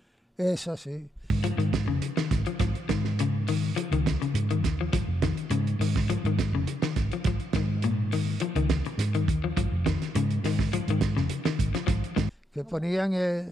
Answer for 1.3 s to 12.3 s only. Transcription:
Already playing: G#2
1.30 kick
1.44 F3, closed hi-hat
1.57 G#2 D#3, closed hi-hat
1.73 kick, snare, closed hi-hat
1.86 F1 C#3
2.02 closed hi-hat
2.16 D#3, muted fingered electric bass stroke, snare, closed hi-hat
2.31 G#1, kick, snare, closed hi-hat
2.46 F3, closed hi-hat
2.60 G#1 F3, kick, snare, closed hi-hat
2.75 closed hi-hat
2.89 G#2 D#3, kick, snare, closed hi-hat
3.05 snare
3.19 C#3, closed hi-hat
3.48 D#3, open hi-hat
3.76 F3, closed hi-hat
3.91 C#2 D#3, closed hi-hat
4.06 kick, snare, closed hi-hat
4.22 C#3, closed hi-hat
4.34 G#2, closed hi-hat
4.51 D#3, closed hi-hat
4.64 D#2, kick, snare, closed hi-hat
4.81 F3
4.93 G#1 F3, kick, snare, closed hi-hat
5.07 F1
5.22 D#3, kick, snare, closed hi-hat
5.37 closed hi-hat
5.50 G#2 C#3, closed hi-hat
5.67 closed hi-hat
5.79 G#2 D#3, open hi-hat
5.96 kick, snare
6.10 F3, closed hi-hat
6.24 G#2 D#3, closed hi-hat
6.39 kick, snare, closed hi-hat
6.52 F1 C#3
6.67 closed hi-hat
6.82 D#3, muted fingered electric bass stroke, snare, closed hi-hat
6.96 G#1, kick, snare, closed hi-hat
7.11 F3, closed hi-hat
7.24 G#1 F3, kick, snare, closed hi-hat
7.40 closed hi-hat
7.53 G#2 D#3, kick, snare, closed hi-hat
7.82 A#2, closed hi-hat
8.12 D#3, open hi-hat
8.40 F3, closed hi-hat
8.55 C#2 D#3, closed hi-hat
8.70 kick, snare, closed hi-hat
8.85 muted clean electric guitar stroke, closed hi-hat
8.98 G#2, snare, closed hi-hat
9.14 D#3, closed hi-hat
9.28 D#2, kick, closed hi-hat
9.44 F3
9.57 G#1 F3, kick, closed hi-hat
9.72 F1
9.86 D#3, kick, snare, closed hi-hat
10.02 snare, closed hi-hat
10.15 G#2 C#3, closed hi-hat
10.31 closed hi-hat
10.43 G#2 D#3, snare, open hi-hat
10.59 kick, snare
10.73 F3, closed hi-hat
10.88 G#2 D#3, closed hi-hat
11.01 kick, snare, closed hi-hat
11.17 F1 C#3, snare
11.30 closed hi-hat
11.45 D#3, muted fingered electric bass stroke, snare, closed hi-hat
11.59 G#1, kick, closed hi-hat
11.75 F3, snare, closed hi-hat
11.87 G#1 F3, kick, snare, closed hi-hat
12.04 closed hi-hat
12.16 G#2 D#3, kick, snare, closed hi-hat

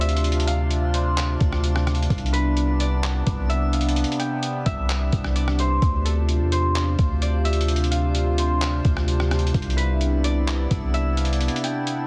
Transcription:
Already playing: D2 C3 D4 F4 A4 C5 D5
0.01 E5, closed hi-hat
0.09 closed hi-hat
0.17 closed hi-hat
0.24 D5, closed hi-hat
0.32 closed hi-hat
0.40 closed hi-hat
0.47 F5, closed hi-hat
0.71 closed hi-hat
0.94 C5, closed hi-hat
1.17 clap, closed hi-hat
1.41 D2, kick, closed hi-hat
1.52 cross-stick
1.64 closed hi-hat
1.76 cross-stick
1.87 cross-stick, closed hi-hat
1.95 closed hi-hat
2.03 closed hi-hat
2.10 C2 C3 B3 D5, kick, closed hi-hat
2.18 closed hi-hat
2.26 closed hi-hat
2.33 B4, closed hi-hat
2.57 closed hi-hat
2.80 D5, closed hi-hat
3.03 clap, closed hi-hat
3.27 C2, kick, closed hi-hat
3.49 E5, closed hi-hat
3.73 F5, closed hi-hat
3.81 closed hi-hat
3.89 closed hi-hat
3.96 E5, closed hi-hat
4.04 closed hi-hat
4.12 closed hi-hat
4.20 G5, closed hi-hat
4.43 closed hi-hat
4.66 C2 E5, kick, closed hi-hat
4.89 clap, closed hi-hat
5.13 C2, kick, closed hi-hat
5.24 cross-stick
5.36 D5, closed hi-hat
5.48 cross-stick
5.59 C5, closed hi-hat
5.82 D2 F4 C5, kick, closed hi-hat
6.05 A4, closed hi-hat
6.29 closed hi-hat
6.40 E2
6.52 C5, closed hi-hat
6.75 clap, closed hi-hat
6.99 D2, kick, closed hi-hat
7.22 D5, closed hi-hat
7.45 E5, closed hi-hat
7.53 closed hi-hat
7.61 closed hi-hat
7.68 closed hi-hat
7.76 closed hi-hat
7.84 closed hi-hat
7.91 F5, closed hi-hat
8.15 closed hi-hat
8.38 C5, closed hi-hat
8.61 clap, closed hi-hat
8.85 D2, kick, closed hi-hat
8.97 cross-stick
9.08 closed hi-hat
9.20 cross-stick
9.31 cross-stick, closed hi-hat
9.39 closed hi-hat
9.47 closed hi-hat
9.54 C2 B3 D4 E4 D5, kick, closed hi-hat
9.62 closed hi-hat
9.70 closed hi-hat
9.77 B4, closed hi-hat
10.01 closed hi-hat
10.24 D5, closed hi-hat
10.48 clap, closed hi-hat
10.71 C2, kick, closed hi-hat
10.94 E5, closed hi-hat
11.17 F5, closed hi-hat
11.25 closed hi-hat
11.33 closed hi-hat
11.41 closed hi-hat
11.48 closed hi-hat
11.56 closed hi-hat
11.64 G5, closed hi-hat
11.87 closed hi-hat

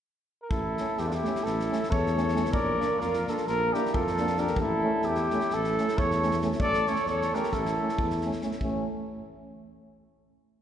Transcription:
0.42 A#4
0.50 A1 E4 A4, kick
0.77 A3 C#4, snare
0.97 E2 E4 G4, snare
1.07 D4 F4
1.11 E4 G4, snare
1.22 A3 C#4, snare
1.35 snare
1.43 A1 E4 A4, snare
1.60 snare
1.71 A3 C#4, snare
1.84 snare
1.90 E2 A4 C#5, kick
2.06 snare
2.15 A3 C#4, snare
2.28 snare
2.34 A3 C#4, snare
2.45 snare
2.52 A#1 A#4 D5, kick
2.79 A#3 D4, snare
2.99 F2 F4 A#4, snare
3.14 snare
3.27 A#3 D4 F4 A4, snare
3.37 snare
3.46 A#1 F4 A#4, snare
3.73 A#3 D4 E4 G4, snare
3.86 snare
3.94 F2 F4 A4, kick
4.07 snare
4.17 A#3 D4, snare
4.27 snare
4.37 A#3 D4 G4 A#4, snare
4.47 snare
4.56 A1 E4 A4, kick
4.83 A3 C#4
5.02 E2 G4, snare
5.08 E4
5.15 snare
5.30 A3 C#4, snare
5.40 snare
5.50 A1 A4, snare
5.55 E4
5.64 snare
5.78 A3 C#4, snare
5.88 snare
5.98 E2 A4 C#5, kick
6.11 snare
6.23 A3 C#4, snare
6.31 snare
6.42 A3 C#4, snare
6.52 snare
6.59 A1 A4 D5, kick
6.73 snare
6.87 A3 C#4 A4 C#5, snare
6.96 snare
7.05 E2 A4 C#5, snare
7.22 snare
7.33 A3 C#4 G4 A#4, snare
7.43 snare
7.51 A1 E4 A4, kick, snare
7.66 snare
7.80 A3 C#4
7.89 snare
7.98 E2, kick
8.10 snare
8.21 A3 C#4, snare
8.32 snare
8.42 A3 C#4, snare
8.52 snare
8.59 A1 A3 C#4, kick

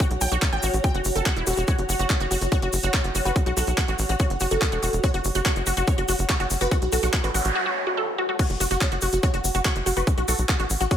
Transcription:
Already playing: F#4 C#5 F#5
0.00 F#4, kick, closed hi-hat, shaker
0.11 B1, closed hi-hat
0.21 B1 G5, open hi-hat, shaker
0.32 B1 F#4, closed hi-hat, shaker
0.42 kick, clap, closed hi-hat, shaker
0.53 A1 G5, closed hi-hat
0.62 A1 F#4, open hi-hat, shaker
0.73 A1, closed hi-hat, shaker
0.84 G5, kick, closed hi-hat, shaker
0.94 F#1 F#4, closed hi-hat
1.04 F#1, open hi-hat, shaker
1.15 F#1 A4, closed hi-hat, shaker
1.26 F#4, kick, clap, closed hi-hat, shaker
1.36 E1 E4, closed hi-hat
1.47 E1 F#4, open hi-hat, shaker
1.57 E1 F#4, closed hi-hat, shaker
1.68 F#4 C#5, kick, closed hi-hat, shaker
1.78 F#1 F#4, closed hi-hat
1.89 F#1 F#4, open hi-hat, shaker
1.99 F#1 F#4, closed hi-hat, shaker
2.10 C#5, kick, clap, closed hi-hat, shaker
2.20 F#1 F#4, closed hi-hat
2.31 F#1 F#4, open hi-hat, shaker
2.41 F#1 F#4, closed hi-hat, shaker
2.52 F#4 C#5, kick, closed hi-hat, shaker
2.62 F#1 F#4, closed hi-hat
2.73 F#1 F#4, open hi-hat, shaker
2.83 F#1 F#4, closed hi-hat, shaker
2.93 F#4 C#5, kick, clap, closed hi-hat, shaker
3.04 F#1 F#4, closed hi-hat
3.15 F#1 F#4, open hi-hat, shaker
3.25 F#1 F#4 B4, closed hi-hat, shaker
3.36 F#4, kick, closed hi-hat, shaker
3.46 B1 F#4, closed hi-hat
3.57 B1 F#4 A4, open hi-hat, shaker
3.67 B1 F#4, closed hi-hat, shaker
3.78 F#4, kick, clap, closed hi-hat, shaker
3.88 A1 F#4, closed hi-hat
3.99 A1 F#4, open hi-hat, shaker
4.09 A1 F#4, closed hi-hat, shaker
4.19 F#4 C#5, kick, closed hi-hat, shaker
4.30 F#1 F#4, closed hi-hat
4.40 F#1 F#4, open hi-hat, shaker
4.51 F#1 F#4 A4, closed hi-hat, shaker
4.62 kick, clap, closed hi-hat, shaker
4.72 E1 F#4, closed hi-hat
4.83 E1 F#4, open hi-hat, shaker
4.93 E1, closed hi-hat, shaker
5.03 F#4 C#5, kick, closed hi-hat, shaker
5.14 F#1 F#4, closed hi-hat
5.24 F#1 F#4, open hi-hat, shaker
5.35 F#1 F#4, closed hi-hat, shaker
5.46 F#4 C#5, kick, clap, closed hi-hat, shaker
5.56 F#1 F#4, closed hi-hat
5.66 F#1 F#4, open hi-hat, shaker
5.77 F#1 F#4, closed hi-hat, shaker
5.87 C#5, kick, closed hi-hat, shaker
5.98 F#1 F#4, closed hi-hat
6.08 F#1 F#4, open hi-hat, shaker
6.19 F#1 F#4, closed hi-hat, shaker
6.29 F#4 C#5, kick, clap, closed hi-hat, shaker
6.40 F#1 F#4, closed hi-hat
6.50 F#1 F#4, open hi-hat, shaker
6.61 F#1 F#4 B4, closed hi-hat, shaker
6.71 F#4, kick, closed hi-hat, noise sweep, shaker
6.82 B1 F#4, closed hi-hat
6.92 B1 F#4 A4, open hi-hat, shaker
7.03 B1 F#4, closed hi-hat, shaker
7.13 F#4, kick, clap, closed hi-hat, shaker
7.24 A1 F#4 B4, closed hi-hat
7.34 A1 F#4, open hi-hat, shaker
7.44 A1 F#4, closed hi-hat, shaker
7.55 F#4
7.66 F#4
7.87 F#4
7.97 A4
8.18 F#4
8.29 F#4
8.39 F#4 C#5, kick, closed hi-hat, crash, shaker
8.50 F#1 F#4, closed hi-hat
8.60 F#1 F#4, open hi-hat, shaker
8.71 F#1 F#4, closed hi-hat, shaker
8.81 C#5, kick, clap, closed hi-hat, shaker
8.92 F#1 F#4, closed hi-hat
9.01 F#1 F#4, open hi-hat, shaker
9.12 F#1 F#4, closed hi-hat, shaker
9.23 F#4 C#5, kick, closed hi-hat, shaker
9.34 F#1 F#4, closed hi-hat
9.44 F#1 F#4, open hi-hat, shaker
9.54 F#1 F#4, closed hi-hat, shaker
9.65 F#4 C#5, kick, clap, closed hi-hat, shaker
9.76 F#1 F#4, closed hi-hat
9.86 F#1 F#4, open hi-hat, shaker
9.97 F#1 F#4 B4, closed hi-hat, shaker
10.07 F#4, kick, closed hi-hat, shaker
10.18 B1 F#4, closed hi-hat
10.28 B1 F#4 A4, open hi-hat, shaker
10.38 B1 F#4, closed hi-hat, shaker
10.49 F#4, kick, clap, closed hi-hat, shaker
10.60 A1 F#4, closed hi-hat
10.70 A1 F#4, open hi-hat, shaker
10.80 A1 F#4, closed hi-hat, shaker
10.91 F#4 C#5, kick, closed hi-hat, shaker

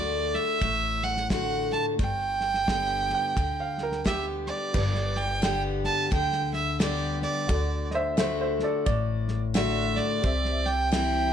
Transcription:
Already playing: D2 D3 A3 D4 F#4 D5
0.34 E5, snare
0.62 A1 A2, kick, snare
1.03 F#5, snare
1.17 snare
1.30 D3 A3 D4 F#4 F#5, kick, snare, hi-hat pedal
1.72 A5, snare
1.99 G1 G2 G5, kick, snare
2.41 snare
2.54 snare
2.68 D3 G3 B3 G4, kick, snare, hi-hat pedal
3.09 snare
3.14 G5
3.36 D2 D3, kick, snare
3.60 F5
3.78 snare
3.83 A#4
3.92 snare
4.04 D3 G3 B3 G4 E5, kick, snare, hi-hat pedal
4.47 D5, snare
4.73 G1 G2 G4 B4 D5, kick, snare, crash
4.95 snare
5.16 G5, snare
5.42 D3 G3 B3 G4 G5, snare, hi-hat pedal
5.84 A5, snare
6.12 D2 D3 G5, kick, snare
6.32 snare
6.53 E5, snare
6.80 D3 G3 B3 G4 D5, snare, hi-hat pedal
7.22 D5, snare
7.48 D2 D3 F#4 A4 D5, kick, snare
7.91 C5 D#5, snare
7.95 E5
8.17 D3 A3 D4 F#4 C5 E5, snare, hi-hat pedal
8.41 C5 E5
8.60 A4, snare
8.64 D5
8.86 A1 A2 D5, kick, snare
9.28 snare
9.54 D3 A3 D4 F#4 A4 D5 E5, snare, hi-hat pedal
9.97 D5, snare
10.22 C2 C3 G4 C5 E5, kick, snare
10.45 snare
10.66 G5, snare
10.92 E3 G3 C4 E4 G5, snare, hi-hat pedal

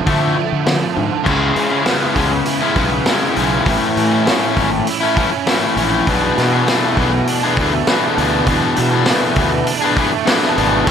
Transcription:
Already playing: D3 F3 A3
0.06 D3 F3 A3 E4, kick, open hi-hat
0.36 D3 F3 A3
0.52 D3
0.66 D3 F3, snare, open hi-hat
0.96 G#2 D3 F3
1.24 C#2 C#3 G#3 C#4 E4, kick, crash
1.56 C#3, open hi-hat
1.70 G#3 C#4 E4
1.86 C#3 G#3 B3 C#4 E4, snare, open hi-hat
2.16 C#2 C#3 G#3 C#4 E4, kick, open hi-hat
2.31 muted overdriven electric guitar stroke
2.46 E4, open hi-hat
2.61 G#3 C#4 E4
2.76 B1 C#3 G#3 B3 C#4 E4, kick, open hi-hat
2.92 muted overdriven electric guitar stroke
3.05 C#3 G#3 C#4, snare, open hi-hat
3.10 E4
3.36 B1 C#3 G#3 C#4 E4, open hi-hat
3.66 A1 A2 E3 A3 C#4 E4, kick, open hi-hat
3.97 A2 E3, open hi-hat
4.10 A3 C#4 E4
4.26 A2 E3 A3 C#4 E4, snare, open hi-hat
4.55 G#1 E3 A3 C#4 E4, kick, open hi-hat
4.71 muted overdriven electric guitar stroke
4.87 E4, open hi-hat
5.00 A3 C#4 E4
5.16 E3 A3 C#4 E4, kick, open hi-hat
5.32 muted overdriven electric guitar stroke
5.47 A2 E3 A3 C#4 E4, snare, open hi-hat
5.77 A#1 E3 A3 C#4 E4, open hi-hat
6.07 B1 B2 E3 B3 D4 G#4, kick, open hi-hat
6.38 B2, snare, open hi-hat
6.52 B3 D4 G#4
6.68 B2 E3 A3 B3 D4 G#4, snare, open hi-hat
6.97 B1 E3 B3 D4 G#4, kick, open hi-hat
7.13 muted overdriven electric guitar stroke
7.27 D4, open hi-hat
7.43 B3 D4 G#4
7.57 D2 E3 A3 B3 D4 G#4, kick, open hi-hat
7.74 muted overdriven electric guitar stroke
7.87 B2 E3 B3 D4 G#4, snare, open hi-hat
8.17 D2 B2 E3 B3 D4 G#4, open hi-hat
8.47 D2 B2 E3 B3 D4 G#4, kick, open hi-hat
8.76 B2, open hi-hat
8.91 B3 D4 G#4
9.06 B2 E3 A3 B3 D4, snare, open hi-hat
9.10 G#4
9.36 D2 E3 B3 D4 G#4, kick, open hi-hat
9.52 muted overdriven electric guitar stroke
9.67 D4, open hi-hat
9.82 B3 D4 G#4
9.97 E3 A3 B3 D4 G#4, kick, open hi-hat
10.12 muted overdriven electric guitar stroke
10.25 B2 E3 B3 D4 G#4, snare, open hi-hat
10.42 snare
10.56 G#1 B2 E3 B3 D4 G#4, open hi-hat
10.87 A1 A2, crash

